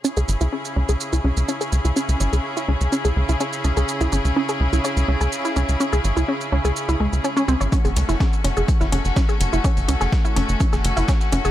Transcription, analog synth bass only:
X:1
M:4/4
L:1/16
Q:1/4=125
K:C#m
V:1 name="Analog synth bass" clef=bass
z C,, G,,, C,, z2 C,, C,, z C,, C,, C,, z2 C,, C,, | z C,, G,,, C,, z2 C,, C,, z C,, C,, C,, z2 C,, C,, | z C,, G,,, C,, z2 C,, C,, z C,, C,, C,, z2 C,, C,, | z C,, G,,, C,, z2 C,, C,, z C,, C,, C,, z2 C,, G,,, |
z F,,, C,, F,,, z2 F,,, F,,, z F,,, F,,, F,,, z2 F,,, F,,, | z F,,, C,, F,,, z2 F,,, F,,, z F,,, F,,, F,,, z2 F,,, F,,, |]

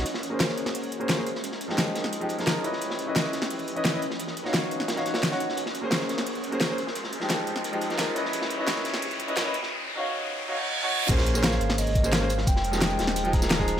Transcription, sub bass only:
X:1
M:4/4
L:1/16
Q:1/4=174
K:Bbm
V:1 name="Sub bass" clef=bass
B,,,6 A,,,8- A,,,2 | F,,,6 E,,,8- E,,,2 | D,,6 _C,,8- C,,2 | E,,6 D,,8 E,,, D,, |
B,,,6 A,,,8- A,,,2 | z16 | z16 | z16 |
B,,,6 A,,,8- A,,,2 | F,,,6 E,,,8- E,,,2 |]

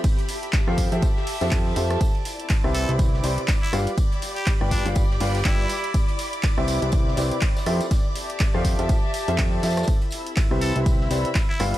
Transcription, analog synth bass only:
X:1
M:4/4
L:1/16
Q:"Swing 16ths" 1/4=122
K:C
V:1 name="Analog synth bass" clef=bass
z4 z F,,2 F,, z3 F,,3 F,,2 | z4 z C,,2 C,,3 C,, z3 G,,, z | z4 z G,,,2 G,,,3 G,,,2 G,,,2 z2 | z4 z C,,2 C,,3 C,, z3 F,, z |
z4 z F,,2 F,, z3 F,,3 F,,2 | z4 z C,,2 C,,3 C,, z3 G,,, z |]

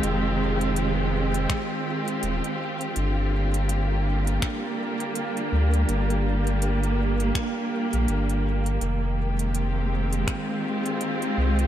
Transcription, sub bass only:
X:1
M:4/4
L:1/16
Q:"Swing 16ths" 1/4=82
K:Fdor
V:1 name="Sub bass" clef=bass
F,,,8 z4 E,,, z3 | G,,,8 z6 D,,2 | G,,,8 z3 B,,, G,,,4 | F,,,8 z6 C,,2 |]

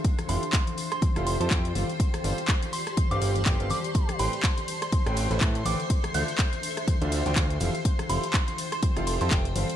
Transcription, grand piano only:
X:1
M:4/4
L:1/16
Q:"Swing 16ths" 1/4=123
K:Flyd
V:1 name="Grand piano"
z2 [F,EGAf] z6 [F,EGAf]2 [F,EGAa] [EGAg] z [G,CGAf] z | z2 [G,CGAf] z6 [G,CGAf] [G,CGAf] z [G,CGAg] [G,CGAf] z2 | z2 [A,,CABg] z6 [A,,CABg]2 [A,,CABb] [A,,CABa] z [D,CABg] z | z2 [D,DFce] z6 [D,DFce]2 [D,DFcg] [DFcf] z [F,EGAf] z |
z2 [F,EGAf] z6 [F,EGAf]2 [F,EGAa] [EGAg] z [G,CGAf] z |]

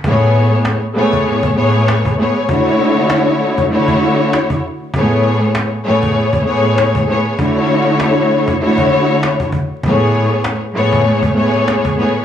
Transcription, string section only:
X:1
M:4/4
L:1/8
Q:"Swing 16ths" 1/4=98
K:A
V:1 name="String section"
[A,,A,B,Gc]2 z [A,,A,B,Gc]2 [A,,A,B,Gc]2 [A,,A,B,Gc] | [D,A,EFc]4 [D,A,EFc]3 z | [A,,A,B,Gc]2 z [A,,A,B,Gc]2 [A,,A,B,Gc]2 [A,,A,B,Gc] | [D,A,EFc]4 [D,A,EFc]3 z |
[A,,A,B,Gc]2 z [A,,A,B,Gc]2 [A,,A,B,Gc]2 [A,,A,B,Gc] |]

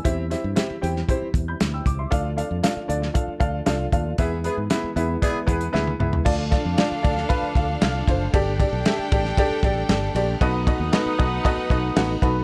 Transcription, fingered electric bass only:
X:1
M:4/4
L:1/16
Q:1/4=116
K:Ddor
V:1 name="Fingered electric bass" clef=bass
E,,3 G,, z2 E,,2 z2 E,,2 D,,2 ^C,,2 | D,,3 F,, z2 D,,2 z2 D,,2 C,,2 ^D,,2 | E,,3 ^G,, z2 E,,2 z2 E,,2 D,,2 ^C,,2 | D,,3 F,, z2 D,,2 z2 D,,2 C,,2 ^F,,,2 |
G,,,3 B,,, z2 A,,,2 z2 A,,,2 G,,,2 _B,,,2 | B,,,3 ^D,, z2 B,,,2 z2 B,,,2 A,,,2 B,,,2 |]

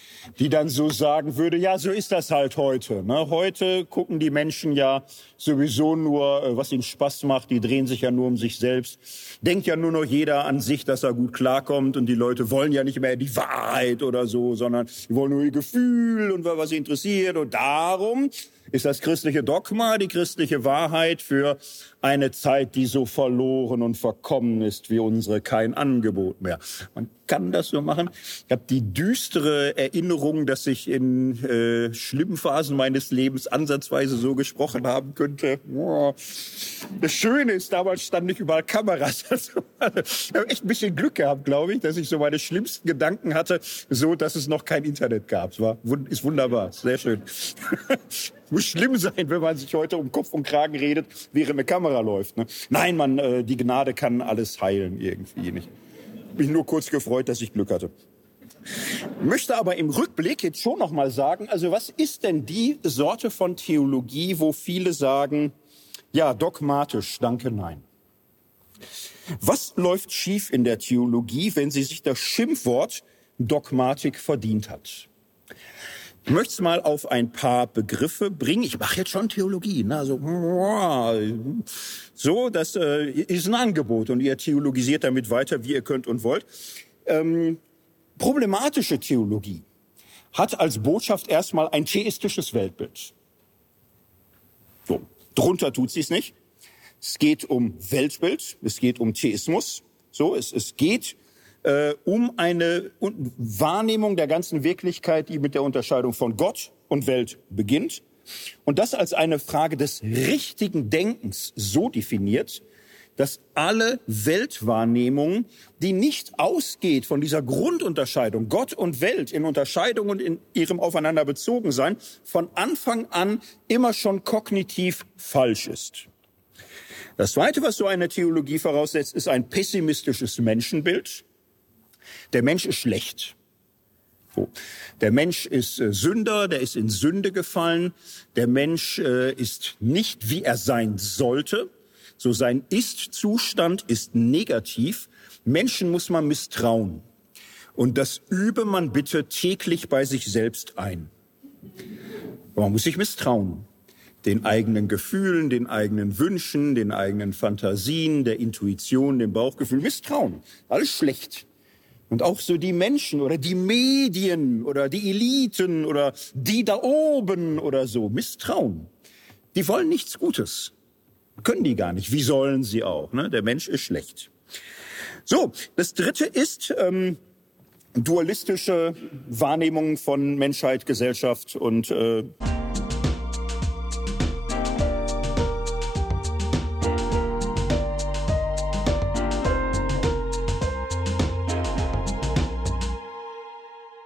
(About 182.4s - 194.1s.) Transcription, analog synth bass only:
X:1
M:4/4
L:1/16
Q:"Swing 16ths" 1/4=103
K:Eb
V:1 name="Analog synth bass" clef=bass
F,,,3 B,,,8 E,,,4- E,,, | E,,,8 B,,, z E,,4- E,, E,,,- | E,,,3 G,,,12- G,,, | F,,,8 C,, z F,,4- F,, F,,,- |
F,,,3 B,,,4- B,,, z8 |]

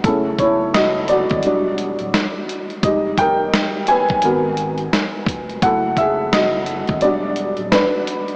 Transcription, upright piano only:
X:1
M:4/4
L:1/16
Q:"Swing 16ths" 1/4=86
K:E
V:1 name="Upright piano"
[CA]2 [Ec]2 [Fd]2 [F=d]8 z2 | [=G_e]2 [^A=g]4 [B_a]8 z2 | [Af]2 [Ge]2 [Fd]4 [F=d]4 [=DB]3 z |]
V:2 name="Upright piano"
[A,EG]6 z2 [F,=G,=D]8 | [=G,_A,_E]2 z6 [B,F^A]8 | [F,A,E]8 [F,=G,=D]8 |]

